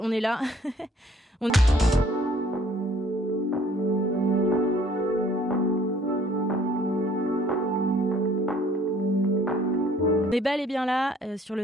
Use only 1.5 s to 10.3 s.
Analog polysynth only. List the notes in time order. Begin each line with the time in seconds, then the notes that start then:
Already playing: A#3 C4 D4 F4 A4
2.04 G3 B3 D4 F#4 A4
6.00 G3 B3 D4 F#4 A4
9.97 F2 G3 C4 D4 D#4 A4